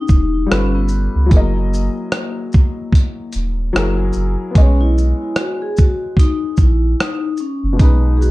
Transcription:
Already playing: E3 B3 D#4 F#4 G4
0.08 E1, kick, shaker
0.46 G3 F4 A4
0.51 G1 C#4 B4, cross-stick, closed hi-hat
0.75 B3
0.88 shaker
1.15 C#2
1.26 F#3 E4
1.31 F#1 A#3 G#4 A#4, kick, closed hi-hat
1.37 D#5
1.74 shaker
2.12 cross-stick, closed hi-hat
2.52 kick, shaker
2.92 kick, closed hi-hat
3.33 D#1, closed hi-hat, shaker
3.73 F#1 F#3 E4 G#4, cross-stick, closed hi-hat
3.78 A#4
4.13 F#1, shaker
4.51 G#3 B3
4.55 B1 C#4 D#5, kick, closed hi-hat
4.61 C#5
4.81 E4
4.98 shaker
5.36 F#4, cross-stick, closed hi-hat
5.62 G#4
5.77 F#4, kick, shaker
6.17 D#4, kick, closed hi-hat
6.57 A#1 E4, kick, shaker
7.00 D#4, cross-stick, closed hi-hat
7.37 C#4, shaker
7.63 F#1
7.73 B2 G#3
7.79 B1 D#4 B4, kick, closed hi-hat
8.17 G#4
8.21 F#4, shaker

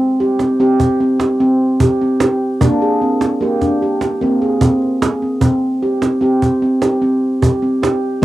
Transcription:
Already playing: C4
0.20 G4
0.39 C4, cajon slap
0.60 C4 G4
0.80 cajon bass
1.00 C4
1.20 G4, cajon slap
1.40 C4
1.80 G4, cajon bass
2.02 C4
2.20 G4, cajon slap
2.61 A#3 D4, cajon bass
2.82 G#4
3.02 C4
3.21 cajon slap
3.41 A#3 G4
3.61 D4, cajon bass, cajon slap
3.82 G4
4.01 cajon slap
4.21 A#3 C4, cajon slap
4.42 G#4
4.61 C4, cajon bass
4.82 cajon slap
5.02 G#4, cajon slap
5.22 C4
5.41 C4, cajon bass
5.83 G4
6.02 C4, cajon slap
6.21 C4 G4
6.42 cajon bass
6.62 C4
6.82 G4, cajon slap
7.02 C4
7.42 G4, cajon bass
7.62 C4
7.83 G4, cajon slap

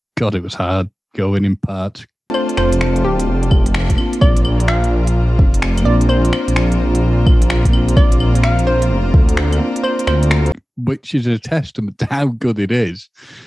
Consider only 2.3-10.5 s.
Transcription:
Already playing: A3 C4 D4 F4 C5 D5 A5
2.34 C5, claves
2.49 closed hi-hat
2.57 F1 C5, finger snap, claves
2.72 closed hi-hat
2.81 finger snap
2.96 closed hi-hat
3.05 D1 G4
3.20 closed hi-hat
3.28 F1
3.43 closed hi-hat
3.51 kick, claves
3.66 closed hi-hat
3.74 finger snap
3.90 kick, closed hi-hat
3.96 A#3 C4 D4, claves
4.01 F4
4.13 closed hi-hat
4.21 A#1 F4 C5 D5 A#5, kick, claves
4.37 closed hi-hat
4.45 claves
4.60 closed hi-hat
4.68 F5, finger snap
4.84 closed hi-hat
5.07 closed hi-hat
5.39 F1, kick
5.54 closed hi-hat
5.62 finger snap
5.77 closed hi-hat, claves
5.82 A#3 C4 D5
5.86 A#1 D4 F4
6.01 closed hi-hat
6.09 C5, claves
6.25 closed hi-hat
6.33 finger snap, claves
6.48 A#1, closed hi-hat
6.56 finger snap
6.72 closed hi-hat
6.79 A#1
6.95 closed hi-hat
7.26 kick, claves
7.42 closed hi-hat
7.50 finger snap
7.65 kick, closed hi-hat
7.69 A#3 C4
7.73 D4 F4, claves
7.89 closed hi-hat
7.97 D5, kick, claves
8.12 closed hi-hat
8.20 claves
8.35 closed hi-hat
8.43 F5, finger snap
8.59 closed hi-hat
8.67 C5
8.82 closed hi-hat
8.90 F1
9.14 D2, kick
9.29 closed hi-hat
9.37 finger snap
9.53 closed hi-hat, claves
9.57 A#3 C4
9.62 D4 F4
9.76 closed hi-hat
9.84 C5, claves
9.99 closed hi-hat
10.07 D2 C5, finger snap, claves
10.23 closed hi-hat
10.31 finger snap
10.46 closed hi-hat

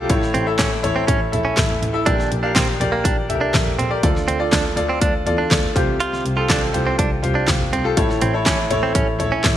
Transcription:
Already playing: E4 F4 G4 A4 A#4 C5 D5
0.10 A1 A2 E4 A4 C#5, kick, closed hi-hat
0.22 snare
0.34 A1 C4, closed hi-hat
0.46 E4 A4 E5
0.59 A1 C#4, kick, snare, clap, closed hi-hat
0.83 A1 E4 A4 C#5, closed hi-hat, floor tom
0.96 C4
1.07 A1 C#4, kick, closed hi-hat
1.32 A#1 E4 A4 E5, closed hi-hat, floor tom
1.45 C#4
1.57 A1, kick, snare, clap, closed hi-hat
1.70 floor tom
1.82 A1, closed hi-hat, floor tom
1.93 E4 A4 E5
2.06 A#1 A#2 D4 G4 A#4 D5, kick, closed hi-hat
2.19 snare
2.31 A#1, closed hi-hat
2.43 D4 G4 A#4 F5
2.55 A#1 C4, kick, snare, clap, closed hi-hat
2.80 A#1 G4 A#4 D5, closed hi-hat, floor tom
2.92 A#3
3.04 A#1 D4, kick, closed hi-hat
3.29 C2 G4 A4 E5, closed hi-hat, floor tom
3.35 A#4
3.41 D4
3.54 A#1, kick, snare, clap, closed hi-hat
3.67 floor tom
3.79 A#1 C4, closed hi-hat, floor tom
3.90 G4 A#4 D5
4.03 D2 D3 F4 A4 D5, kick, closed hi-hat
4.16 snare
4.28 D2 C4, closed hi-hat
4.39 F4 A4 D5
4.52 D2 D4, kick, snare, clap, closed hi-hat
4.76 D2 F4 A4 D5, closed hi-hat, floor tom
4.89 C4
5.01 D2 D4, kick, closed hi-hat
5.26 E2 F4 A4 D5, closed hi-hat, floor tom
5.38 D4
5.51 D2, kick, snare, clap, closed hi-hat
5.64 floor tom
5.75 C2 C3 F4 G4 C5, kick, closed hi-hat, floor tom
6.00 F4, closed hi-hat
6.13 snare
6.25 C2, closed hi-hat
6.36 F4 G4 A4
6.50 C2 D4, kick, snare, clap, closed hi-hat
6.73 C2 F4 G4 C5, closed hi-hat, floor tom
6.87 C4
6.99 C2 D4, kick, closed hi-hat
7.22 C2 F4 G4 C5, closed hi-hat, floor tom
7.35 D4
7.48 C2, kick, snare, clap, closed hi-hat
7.61 floor tom
7.73 C2 C4, closed hi-hat, floor tom
7.84 F4 G4 A4
7.97 A1 A2 E4 A4 C#5, kick, closed hi-hat
8.10 snare
8.21 A1 C4, closed hi-hat
8.33 E4 A4 C#5
8.46 A1 C#4, kick, snare, clap, closed hi-hat
8.70 A1 E4 A4 C#5, closed hi-hat, floor tom
8.83 C4
8.95 A1 C#4, kick, closed hi-hat
9.19 A#1 E4 A4 C#5, closed hi-hat, floor tom
9.32 C#4
9.44 A1, kick, snare, clap, closed hi-hat

